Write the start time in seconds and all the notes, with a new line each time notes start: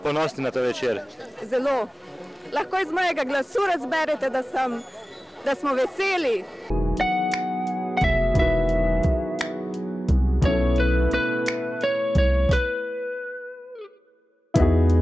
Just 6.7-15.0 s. Already playing: E1 D#3 E3 F#3 B3 F#4 G#4 G#5
6.97 F1 F#5, closed hi-hat
7.32 finger snap, closed hi-hat
7.67 closed hi-hat
7.97 F#5, closed hi-hat
8.01 F1 E5, kick
8.34 E1 D#3 E3 B3, kick, closed hi-hat
8.39 F#4 B4 E5
8.69 closed hi-hat
9.03 C2, kick, closed hi-hat
9.39 finger snap, closed hi-hat
9.74 closed hi-hat
10.08 C2, kick, closed hi-hat
10.41 B1 B2 A3 B3 C#4 E4 C#5, kick, closed hi-hat
10.47 E4 A4
10.76 B4, closed hi-hat
11.11 C2 B4, closed hi-hat
11.46 finger snap, closed hi-hat
11.81 C#5, closed hi-hat
12.15 C2 C#5, kick, closed hi-hat
12.49 B4, kick, snare
14.54 E2 G#3 B3 D#4 E4 F#4 G#4 D#5, kick, closed hi-hat
14.60 F#4 G#4
14.90 closed hi-hat